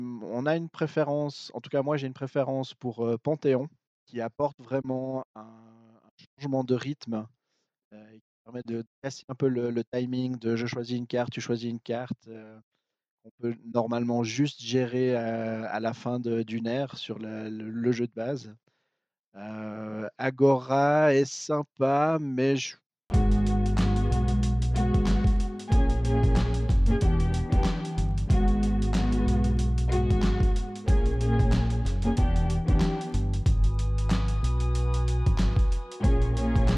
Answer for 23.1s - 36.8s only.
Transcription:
23.11 G#1 G#2 G#3 B3 F#4, kick, closed hi-hat
23.31 closed hi-hat
23.47 closed hi-hat
23.66 closed hi-hat
23.77 G#2 G#3 B3 F#4, snare, clap, closed hi-hat
23.96 closed hi-hat
24.10 B1, closed hi-hat
24.28 closed hi-hat
24.43 closed hi-hat
24.62 closed hi-hat
24.73 G#2 G#3 B3 F#4, closed hi-hat
24.94 G#1, kick, closed hi-hat
25.07 snare, clap, closed hi-hat
25.24 kick, closed hi-hat
25.40 closed hi-hat
25.59 closed hi-hat
25.69 A#1 A#2 A#3 C#4 G#4, kick, closed hi-hat
25.90 closed hi-hat
26.02 A#2 A#3 C#4 G#4, closed hi-hat
26.23 kick, closed hi-hat
26.36 snare, clap, closed hi-hat
26.54 closed hi-hat
26.69 F#1, kick, snare, closed hi-hat
26.86 A#2 A#3 C#4, closed hi-hat
26.90 G#4
27.00 E1 E3 B3 D4 G4, kick, closed hi-hat
27.20 closed hi-hat
27.34 closed hi-hat
27.49 E1 E3 B3 D4 G4, kick, closed hi-hat
27.64 snare, clap, closed hi-hat
27.85 closed hi-hat
27.97 G1, closed hi-hat
28.18 closed hi-hat
28.27 G#1 G#2 G#3 B3 F#4, kick, closed hi-hat
28.48 closed hi-hat
28.63 closed hi-hat
28.82 closed hi-hat
28.93 G#2 G#3 B3 F#4, snare, clap, closed hi-hat
29.12 closed hi-hat
29.26 B1, closed hi-hat
29.44 closed hi-hat
29.59 closed hi-hat
29.78 closed hi-hat
29.89 G#2 G#3 B3 F#4, closed hi-hat
30.10 G#1, kick, closed hi-hat
30.22 snare, clap, closed hi-hat
30.40 kick, closed hi-hat
30.56 closed hi-hat
30.76 closed hi-hat
30.85 A#1 A#2 A#3 C#4 G#4, kick, closed hi-hat
31.06 closed hi-hat
31.18 A#2 A#3 C#4 G#4, closed hi-hat
31.39 kick, closed hi-hat
31.52 snare, clap, closed hi-hat
31.70 closed hi-hat
31.85 F#1, snare, closed hi-hat
32.02 A#2 A#3 C#4, closed hi-hat
32.06 G#4
32.16 E1 E3 B3 D4 G4, kick, closed hi-hat
32.36 closed hi-hat
32.50 closed hi-hat
32.65 E1 E3 B3 D4 G4, kick, closed hi-hat
32.80 snare, clap, closed hi-hat
33.01 closed hi-hat
33.14 G1, closed hi-hat
33.33 closed hi-hat
33.46 G#1 F#4 B4 G#5 D#6, kick, closed hi-hat
33.64 closed hi-hat
33.79 closed hi-hat
33.98 closed hi-hat
34.10 snare, clap, closed hi-hat
34.28 closed hi-hat
34.43 B1, closed hi-hat
34.60 closed hi-hat
34.75 closed hi-hat
34.94 closed hi-hat
35.08 closed hi-hat
35.26 G#1, kick, closed hi-hat
35.38 snare, clap, closed hi-hat
35.56 kick, closed hi-hat
35.72 closed hi-hat
35.91 closed hi-hat
36.02 A#1 A#2 A#3 C#4 F4 G#4 A#4 G#5 C#6, kick, closed hi-hat
36.22 closed hi-hat
36.34 A#2 A#3 C#4 G#4, closed hi-hat
36.56 kick, closed hi-hat
36.68 snare, clap, closed hi-hat

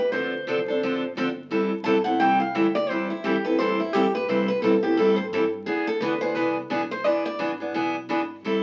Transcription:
Already playing: E2 B4
0.11 D2 D3 F3 C4 D4 A4 C5
0.47 B1 D3 F3 C4 D4 A4
0.68 C4 D4 A4
0.82 A1 D3 F3 C4 D4 A4
1.16 G1 D3 F3 C4 D4 A4
1.49 A1 E3 G3 C4 E4 A4
1.83 B1 E3 G3 C4 E4 A4 A5
2.04 C4 E4 A4 F#5
2.19 C2 E3 G3 C4 E4 A4 G5
2.40 F5
2.53 D2 E3 G3 C4 E4 A4 E5
2.75 D5
2.88 E2 E3 G3 C4 E4 A4 C5
3.09 E4, muted upright bass stroke
3.22 F2 E3 G3 C4 E4 G4 A4
3.45 C4 E4 A4 B4
3.58 G2 E3 G3 C4 E4 A4 C5
3.80 E4
3.92 A2 E3 G3 C4 E4 G4 A4
4.15 B4
4.26 C3 E3 G3 C4 E4 A4 C5
4.48 B4
4.60 B2 E3 G3 C4 E4 A4
4.83 C4 E4 G4 A4
4.95 A2 E3 G3 C4 E4 A4
4.99 A4
5.16 C5
5.30 G2 E3 G3 C4 E4 A4
5.64 E2 E3 B3 D4 G#4
5.87 A4
6.00 D2 E3 B3 D4 G#4 B4
6.21 B3 D4 G#4 C5
6.34 C2 E3 B3 D4 G#4 B4
6.70 B1 E3 B3 D4 G#4
6.91 C5
7.04 G#1 E3 B3 D4 G#4 D5
7.26 D5
7.39 A1 E3 B3 D4 G#4
7.60 B3 D4 G#4
7.74 B1 E3 B3 D4 G#4
8.09 G#1 E3 B3 D4 G#4
8.43 A1 E3 G3 C4 E4 A4

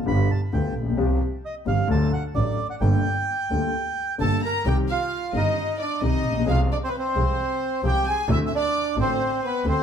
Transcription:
0.05 G1 G2 D3 G3 B3 F4 B5
0.31 A5
0.52 D2 D3 G3 B3 F4 G5
0.75 A#1
0.81 A1
0.85 A#1
0.91 B1
0.97 C2 C3 F3 G3 C4 G4
1.45 D#5
1.65 G1 G2 F3 G3 C4 G4 F5
1.87 D2 D3 F#3 A3 D4 A4 A5
2.13 F#5
2.35 A1 A2 F#3 A3 D4 A4 D5
2.70 F#5
2.81 G1 G2 G3 A#3 D4 A4 G5
3.50 D2 D3 G3 A#3 D4 A4
4.18 G1 G2 G3 A#3 D4 A4 A5
4.43 A#4 A#5
4.65 C2 C3 D#3 G3 C4 G4 G5
4.88 F4 F5
5.33 G1 G2 D#3 G3 C4 D#4 G4 D#5
5.37 D#5
5.80 D4 D5
6.01 C2 C3 D#3 G3 C4 D#4 G4 D#5
6.25 A#1
6.30 A1 A#1
6.41 B1
6.46 C2 C3 F3 G#3 C4 F4 G#4 F5
6.51 F5
6.72 D4 D5
6.84 C4 C5
6.89 B4
6.98 C4 C5
7.16 C2 C3 F3 G#3 C4 G#4
7.83 C2 C3 F3 G#3 C4 G4 G#4 G5
7.87 G5
8.08 G#4 G#5
8.28 D2 D3 A3 C4 E4 F#4 E5
8.46 E5
8.55 D4 D5
8.96 A1 A2 D3 A3 C4 F#4
9.00 C5
9.45 B3 B4
9.64 D2 D3 A3 C4 F#4 C5
9.70 C5

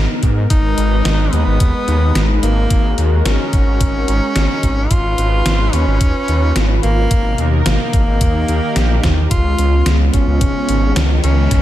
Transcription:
Already playing: B3 D#4 A#4
0.23 G#2, kick, closed hi-hat
0.50 G#1 G#3 D#4 B4, kick, closed hi-hat
0.78 G#1, closed hi-hat
1.05 G#1, snare, closed hi-hat
1.33 D#2 B3, closed hi-hat
1.46 G#1
1.60 D#2, kick, closed hi-hat
1.88 D#2, closed hi-hat
2.15 G#1, snare, closed hi-hat
2.43 G#1 A#3, closed hi-hat
2.70 G#1 F#4 A#4, kick, closed hi-hat
2.98 D#2, closed hi-hat
3.25 G#1 C#4, snare, closed hi-hat
3.53 G#1, kick, closed hi-hat
3.67 G#1
3.81 G#1, kick, closed hi-hat
4.08 G#1, closed hi-hat
4.36 G#1, snare, closed hi-hat
4.63 G#1, kick, closed hi-hat
4.91 G#1 C#4 F4 B4, kick, closed hi-hat
5.18 G#1, closed hi-hat
5.46 G#1, snare, closed hi-hat
5.73 D#2 C#4, closed hi-hat
5.87 G#1
6.01 D#2, kick, closed hi-hat
6.28 D#2, closed hi-hat
6.56 G#1, snare, closed hi-hat
6.83 G#1 A#3, closed hi-hat
7.11 G#1 B2 D#4 A#4, kick, closed hi-hat
7.38 D#2, closed hi-hat
7.66 G#1 A#3, snare, closed hi-hat
7.93 G#1, kick, closed hi-hat
8.07 G#1
8.21 D#2 D#3 G4 A#4, kick, closed hi-hat
8.48 D#2, closed hi-hat
8.76 A#1, snare, closed hi-hat
9.03 D#2, kick, snare, closed hi-hat
9.31 C#2 C#3 G#3 B3 F4, kick, closed hi-hat, riser
9.58 C#2, closed hi-hat
9.86 C#2, snare, closed hi-hat
10.14 G#1 C#4, kick, closed hi-hat
10.27 C#2
10.41 G#1, kick, closed hi-hat
10.69 G#1, closed hi-hat
10.96 C#2, snare, closed hi-hat
11.24 C#2 C#4, closed hi-hat
11.51 D#2 D#3 A#3 C#4 F#4, kick, closed hi-hat

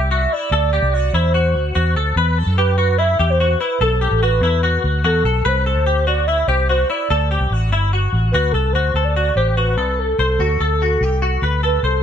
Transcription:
Already playing: C2 G4
0.11 F#4 E5
0.32 E4 D5
0.51 D2 A4
0.73 G4
0.82 C2
0.93 F#4 D5
1.13 E2 E4 C5
1.34 F#4
1.55 D2
1.75 E2 F#4
1.95 D2 A4
2.16 E2 B4
2.38 A4
2.46 F#2
2.57 G4 B4
2.77 F#4 B4
2.98 E4 E5
3.19 E2 G4
3.30 C5
3.40 F#4
3.60 E4 B4
3.81 B1 A4
4.01 G4
4.11 A1
4.23 F#4 B4
4.41 E2 E4
4.63 F#4
4.84 D2
5.04 E2 F#4 A4
5.24 B1 A4
5.45 C2 B4 C5
5.66 A4
5.76 D2
5.86 G4
6.07 F#4 D5
6.27 E4 E5
6.48 C2 G4 C5
6.69 F#4 C5
6.90 E4 D5
7.10 D2 A4
7.31 G4
7.40 C2
7.50 A1 F#4
7.70 G1 E4
7.93 F#4
8.13 A1
8.32 D2 F#4 B4
8.52 C2 A4
8.72 D2 F#4 C5
8.94 D2 A4
9.04 D5
9.16 F#4
9.36 A1 G4 C5
9.50 C5
9.57 F#4 B4
9.77 C2 A4
9.99 A4
10.19 C2 A4 C5
10.39 D2 F#4
10.60 D2 A4
10.82 F#4
11.01 C2 G4
11.22 F#4
11.42 D2 B4
11.63 A4 B4
11.83 C2 A4 C5

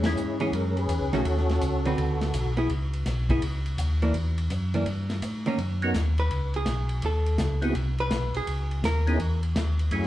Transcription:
Already playing: E2
0.04 G#3 C#4 E4, snare, ride
0.16 G#2, hi-hat pedal
0.40 E3 B3 C#4 G#4, ride
0.52 F#2 C#4 A#4, ride
0.68 A#4
0.77 G#4 B4, ride
0.88 E2, hi-hat pedal, ride
1.00 C#2
1.13 B1 D#3 A3 C#4 F#4 A4, snare, ride
1.24 D#2, ride
1.37 snare
1.49 snare, ride
1.61 C#2, hi-hat pedal, ride
1.85 D3 C4 F#4 B4, ride
1.97 D2, ride
2.21 snare, ride
2.33 B1, hi-hat pedal, ride
2.57 B3 E4 G#4, ride
2.69 C#2, ride
2.93 ride
3.06 B1, snare, hi-hat pedal, ride
3.29 B3 E4 G#4, kick, ride
3.42 C#2, ride
3.66 ride
3.77 D#2, hi-hat pedal, ride
4.02 E3 A#3 D4, ride
4.14 E2, ride
4.38 ride
4.50 F#2, hi-hat pedal, ride
4.74 E3 A#3 D4, ride
4.86 G2, ride
5.10 snare, ride
5.22 A2, hi-hat pedal, ride
5.46 D#3 A#3 C#4, ride
5.58 F#2, ride
5.82 B3 C#4 D#4 F#4 A#4, ride
5.94 D#2, snare, hi-hat pedal, ride
6.18 B4, ride
6.31 C#2, ride
6.54 G#4, ride
6.66 B1, snare, hi-hat pedal, ride
6.89 ride
7.02 D#2 A4, ride
7.26 ride
7.38 C#2, snare, hi-hat pedal, ride
7.62 B3 C4 E4 F#4 G#4, ride
7.75 C2, ride
7.98 B4, ride
8.11 B1, snare, hi-hat pedal, ride
8.34 B1 G#4, ride
8.47 C#2, ride
8.71 ride
8.83 D#2 A#4, snare, hi-hat pedal, ride
9.07 B3 C#4 D#4 E4 G#4, ride
9.20 E2, ride
9.43 ride
9.55 D#2, snare, hi-hat pedal, ride
9.79 ride
9.91 F#2 A3 C#4 E4 F#4 G#4, ride
10.03 snare

